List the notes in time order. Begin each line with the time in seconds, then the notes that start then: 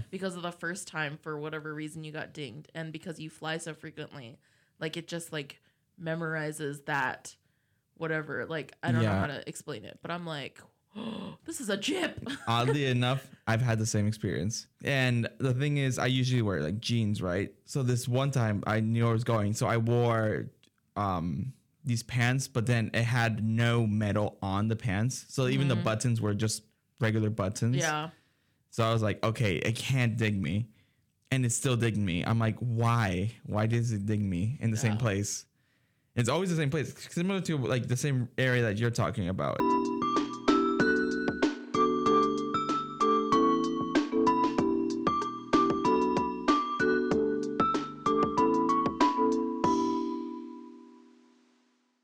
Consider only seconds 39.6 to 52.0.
Already playing: E1 B3 D4 E4 G4
39.70 closed hi-hat
39.85 closed hi-hat
40.02 E1 D6
40.16 cross-stick, snare, closed hi-hat
40.33 closed hi-hat
40.48 B3 D4 E4 G4 E6, cross-stick, snare, closed hi-hat
40.79 B1 B3 D4 F#4 A4 F#6, kick, closed hi-hat
40.96 closed hi-hat
41.11 closed hi-hat
41.28 kick
41.42 cross-stick, snare, closed hi-hat
41.74 A1 B3 D4 F#4 A4 D6, closed hi-hat
42.06 G1 A3 D4 G4 A4 D6, closed hi-hat
42.23 closed hi-hat
42.38 closed hi-hat
42.54 G1 E6
42.69 snare, closed hi-hat
43.00 A3 D4 G4 A4 D6, closed hi-hat
43.32 A1 B3 C#4 E4 A4 C#6, closed hi-hat
43.64 closed hi-hat
43.81 A1
43.95 cross-stick, snare, closed hi-hat
44.12 B3 C#4 E4 A4
44.27 F#1 B5, closed hi-hat
44.44 snare
44.58 E1 B3 D4 E4 G4, kick, closed hi-hat
44.90 closed hi-hat
45.07 E1 D6, kick
45.22 cross-stick, closed hi-hat
45.53 G1 B3 D4 E4 G4 D6, cross-stick, snare, closed hi-hat
45.70 kick
45.84 B1 B3 D4 F#4 A4 B5, closed hi-hat
46.01 closed hi-hat
46.17 kick, closed hi-hat
46.48 D6, cross-stick, snare, closed hi-hat
46.79 A1 B3 D4 F#4 A4 F#6, closed hi-hat
47.11 G1 A3 D4 G4 A4, kick, closed hi-hat
47.43 closed hi-hat
47.60 G1 E6, kick
47.74 cross-stick, snare, closed hi-hat
48.06 A1 A3 D4 G4 A4 D6, closed hi-hat
48.23 kick
48.37 A1 B3 C#4 E4 A4 B5, closed hi-hat
48.54 closed hi-hat
48.69 C#6, closed hi-hat
48.86 kick
49.00 B5, cross-stick, snare, closed hi-hat
49.17 B3 C#4 E4 A4
49.32 closed hi-hat
49.64 E1 B3 D4 E4 G4 B5, kick, crash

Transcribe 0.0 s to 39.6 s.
because of the first time for whatever reason you got dinged and because you fly so frequently. Like, it just like memorizes that whatever. Like, I don't know Yeah. how to explain it, but I'm like, oh, this is a jip. Oddly enough, I've had the same experience. And the thing is, I usually wear like jeans, right? So this one time I knew I was going, so I wore um these pants, but then it had no metal on the pants. So even the buttons were just regular buttons. yeah. So I was like, okay, it can't dig me. And it's still digging me. I'm like, why? Why does it dig me in the same Yeah. place? It's always the same place, similar to like the same area that you're talking about.